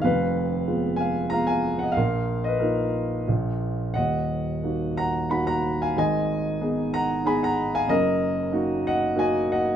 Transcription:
X:1
M:3/4
L:1/16
Q:1/4=93
K:Ebm
V:1 name="Grand piano"
[cf]6 [fa]2 [fb] [fa]2 [eg] | [Bf]3 [ce] B6 z2 | [eg]6 [gb]2 [gc'] [gb]2 [fa] | [ea]6 [gb]2 [ac'] [gb]2 [fa] |
[Be]6 [eg]2 [ea]2 [eg]2 |]
V:2 name="Grand piano"
[F,,,F,,]4 [A,CF]4 [A,CF]4 | [B,,,B,,]4 [B,EF]4 [B,,,B,,]4 | [E,,,E,,]4 [B,EG]4 [B,EG]4 | [A,,,A,,]4 [CEA]4 [CEA]4 |
[G,,,G,,]4 [B,EG]4 [B,EG]4 |]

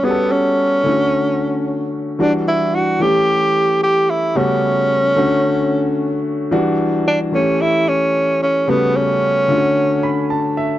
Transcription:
X:1
M:4/4
L:1/8
Q:"Swing 16ths" 1/4=111
K:Amix
V:1 name="Tenor saxophone"
B, C6 z | D E F G3 G E | C6- C z | z2 D C E C2 C |
B, C6 z |]
V:2 name="Grand piano"
z8 | z8 | z8 | z8 |
z4 z b a e |]
V:3 name="Grand piano"
[G,B,CF^GA]3 [D,A,CEF]4- [D,A,CEF] | [E,G,DF]3 [E,A,CG]4- [E,A,CG] | [C,G,A,B,F]3 [D,A,CF]4- [D,A,CF] | [E,G,DF]3 [E,A,CG]4- [E,A,CG] |
[C,G,A,B,F]3 [D,A,C=F^F]4- [D,A,C=F^F] |]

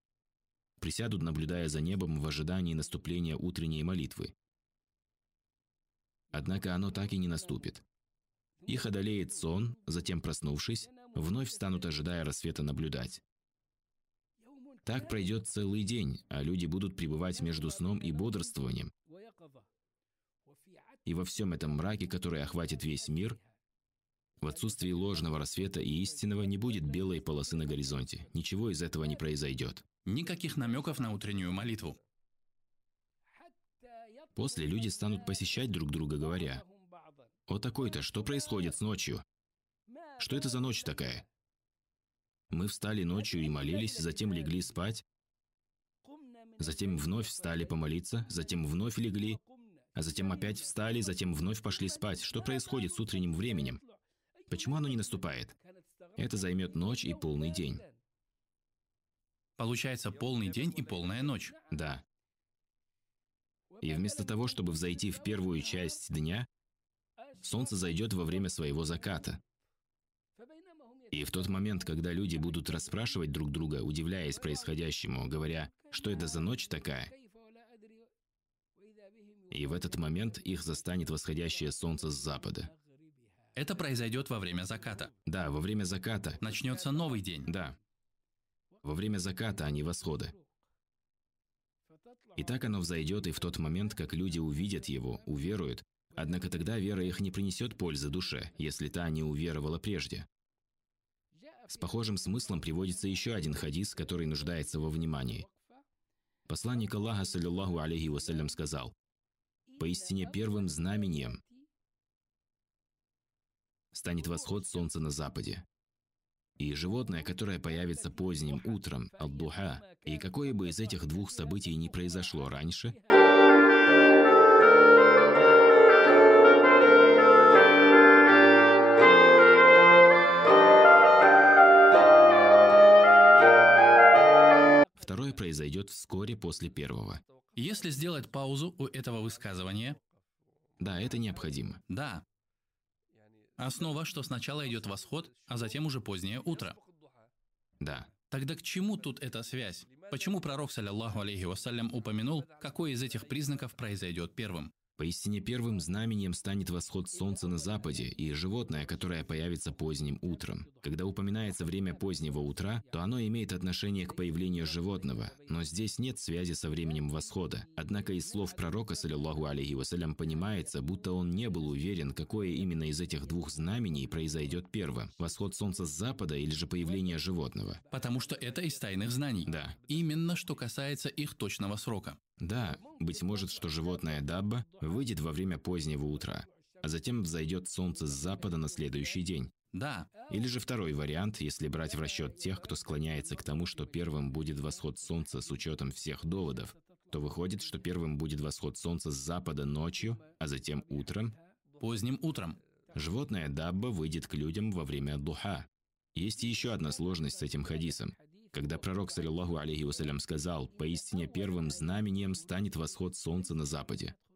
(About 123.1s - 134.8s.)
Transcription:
X:1
M:4/4
L:1/16
Q:1/4=82
K:Gm
V:1 name="Flute"
G2 F G3 A2 B2 c d B2 A G | A2 B c B2 A2 G2 F2 G3 z | [K:Bbmix] c2 B c3 d2 e2 f e g2 f2 | e2 d e3 f2 g2 a f e2 d2 |]
V:2 name="Oboe"
G2 F G3 A2 B2 c d B2 A G | A2 B c B2 A2 G2 F2 G3 z | [K:Bbmix] c2 B c3 d2 e2 f e g2 f2 | e2 d e3 f2 g2 a f e2 d2 |]
V:3 name="Lute"
[B,DG]16 | [CD]8 [B,DG]8 | [K:Bbmix] [B,FA]8 [B,EG]8 | [A,Fc]8 [A,FB]8 |]
V:4 name="Lute" clef=bass
G,,2 z2 E,,4 D,,4 E,,4 | ^F,,4 D,,4 G,,4 B,,4 | [K:Bbmix] F,,4 F,2 z2 G,,4 G,4 | A,,4 A,4 B,,4 D,4 |]
V:5 name="Bassoon" clef=bass
G,,2 z2 E,,4 D,,4 E,,4 | ^F,,4 D,,4 G,,4 B,,4 | [K:Bbmix] F,,4 F,2 z2 G,,4 G,4 | A,,4 A,4 B,,4 D,4 |]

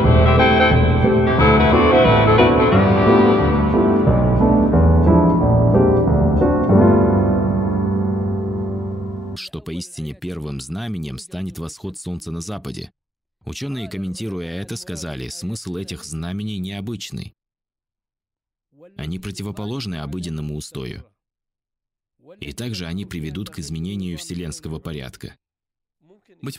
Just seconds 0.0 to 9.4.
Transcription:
X:1
M:4/4
L:1/8
Q:"Swing" 1/4=179
K:Gmix
V:1 name="Saxophone section"
[A,EGc] [CGAe] [EAcg] [EAcg] z3 [E,A,CG] | [^F,CEA] [A,E^FB] [CFAd] [A,EFc] [A,EFB] [F,CEA] [A,EFB] [F,CEA] | [F,B,DG]6 z2 | z8 |
z8 | z8 | z8 |]
V:2 name="Grand piano"
E,,,2 [A,CG] z E,,,2 [A,CG] z | D,,2 [B,CDE^F] z A,,,2 [B,CDEF] z | G,,2 [A,B,EFG] z D,,2 [A,B,EFG] z | B,,,2 [A,B,D] z E,,2 [F,^G,DE] z |
_B,,,2 [_A,_B,CDG] z D,,2 [CD^F] z | [G,,G,A,B,F]8- | [G,,G,A,B,F]8 |]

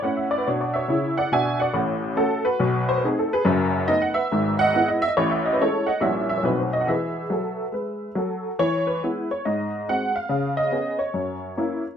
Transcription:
X:1
M:4/4
L:1/16
Q:"Swing" 1/4=140
K:A
V:1 name="Honky-tonk piano"
f e d B c d [ce]4 [df]2 [eg]2 [df]2 | [K:E] z4 [FA]2 [FB]4 =c B G A [GB]2 | z4 d f [Be]4 [df]3 d e d | c e d B [Ac]2 [df]2 [ce]2 e c B =c d f |
[Be]12 z4 | c2 B4 c2 d4 f2 =f2- | =f2 d4 c8 z2 |]
V:2 name="Honky-tonk piano"
[A,,C]4 [B,,D]4 [C,E]4 [B,,D]4 | [K:E] [A,,,A,,]4 [A,C]4 [B,,,B,,]4 [A,=CD]4 | [F,,,F,,]4 [A,B,D]4 [G,,,G,,]4 [G,B,E]4 | [A,,,A,,]4 [G,CE]4 [^A,,,^A,,=G,CE]4 [B,,,B,,=A,=CD]4 |
[E,G]4 [F,A]4 [G,B]4 [F,A]4 | E,4 [G,B,E]4 G,,4 [G,^B,F]4 | C,4 [B,CG]4 F,,4 [^A,CE]4 |]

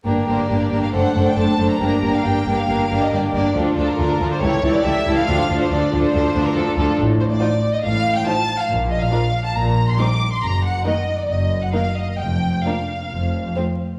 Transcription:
X:1
M:4/4
L:1/16
Q:1/4=138
K:Gm
V:1 name="Violin section"
z2 c d4 f ^f3 g a3 b- | b3 f g3 f4 e d2 d2 | z2 A B4 c ^c3 d =e3 f- | f3 c d3 c4 B A2 A2 |
[K:Eblyd] z2 c d4 e f3 g a3 f | z2 e f4 a b3 c' d'3 c' | b2 _g2 e3 d e3 g f2 e2 | g4 f8 z4 |]
V:2 name="Violin section"
[GB]2 [GB]2 [GB]2 [GB]2 [Ac]2 [Ac]2 [Ac]2 [Ac]2 | [GB]2 [GB]2 [GB]2 [GB]2 [GB]2 [GB]2 [GB]2 [GB]2 | [FA]2 [FA]2 [FA]2 [FA]2 [GA]2 [GA]2 [GA]2 [GA]2 | [FA]2 [FA]2 [FA]2 [FA]2 [FA]2 [FA]2 [FA]2 [FA]2 |
[K:Eblyd] z4 [Fc]4 z4 [Fc]4 | z4 [FB]4 z4 [EB]4 | z4 [EB]4 z4 [EB]4 | z4 [DB]4 z4 [Cc]4 |]
V:3 name="Viola section"
[B,D]2 [B,D]2 [B,D]2 [B,D]2 [A,D]2 [A,D]2 [A,D]2 [A,D]2 | [B,D]2 [B,D]2 [B,D]2 [B,D]2 [B,D]2 [B,D]2 [B,D]2 [B,D]2 | [F,D]2 [F,D]2 [F,D]2 [F,D]2 [=E,=E]2 [E,E]2 [E,E]2 [E,E]2 | [F,D]2 [F,D]2 [F,D]2 [F,D]2 [F,D]2 [F,D]2 [F,D]2 [F,D]2 |
[K:Eblyd] z4 [F,E]4 z4 [F,E]4 | z4 [F,D]4 z4 [G,C]4 | z4 [E,B,]4 z4 [E,B,]4 | z4 [F,B,]4 z4 [F,A,]4 |]
V:4 name="Cello section" clef=bass
G,,2 G,,2 G,,2 G,,2 ^F,,2 F,,2 F,,2 F,,2 | G,,2 G,,2 G,,2 G,,2 G,,2 G,,2 G,,2 G,,2 | D,,2 D,,2 D,,2 D,,2 ^C,,2 C,,2 C,,2 C,,2 | D,,2 D,,2 D,,2 D,,2 D,,2 D,,2 D,,2 D,,2 |
[K:Eblyd] A,,4 z4 A,,4 z4 | B,,4 z4 B,,4 z4 | _G,,4 z4 G,,4 z4 | F,,4 z4 F,,4 z4 |]
V:5 name="Double bass section" clef=bass
G,,,2 G,,,2 G,,,2 G,,,2 ^F,,,2 F,,,2 F,,,2 F,,,2 | G,,,2 G,,,2 G,,,2 G,,,2 G,,,2 G,,,2 G,,,2 G,,,2 | D,,2 D,,2 D,,2 D,,2 ^C,,2 C,,2 C,,2 C,,2 | D,,2 D,,2 D,,2 D,,2 D,,2 D,,2 D,,2 D,,2 |
[K:Eblyd] A,,,4 z4 A,,,4 z4 | B,,,4 z4 B,,,4 z4 | _G,,,4 z4 G,,,4 z4 | F,,,4 z4 F,,,4 z4 |]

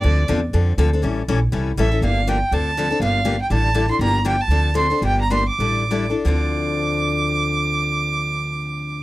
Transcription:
X:1
M:4/4
L:1/8
Q:"Swing" 1/4=243
K:Dm
V:1 name="Violin"
d2 z6 | z6 e2 | f2 g2 a4 | f3 g a3 c' |
b2 g a3 c'2 | g b c' d'4 z | d'8- | d'8 |]
V:2 name="Steel-string acoustic guitar"
[D,F,CDA] z [D,F,CDA] z [D,F,CDA] z [D,F,CDA] [CDA] | [E,G,^CEA] z [E,G,CEA] z [E,G,CEA] z [E,G,CEA] [CEA] | [D,F,B,DG] z [D,F,B,DG] z [D,F,CDA] z [D,F,CDA] [CDA] | [D,F,B,DG] z [D,F,B,DG] z [D,G,DEA] z [D,G,DEA] [DEA] |
[D,F,B,DG] z [D,F,B,DG] z [D,F,CDA] z [D,F,CDA] [CDA] | [D,F,B,DG] z [D,F,B,DG] z [D,G,DEA] z [D,G,DEA] [DEA] | [D,F,CDA]8- | [D,F,CDA]8 |]
V:3 name="Upright bass" clef=bass
D,,2 E,,2 F,,2 D,,2 | A,,,2 B,,,2 ^B,,,2 A,,,2 | G,,,4 D,,4 | G,,,4 A,,,4 |
G,,,4 D,,4 | G,,,4 A,,,4 | D,,8- | D,,8 |]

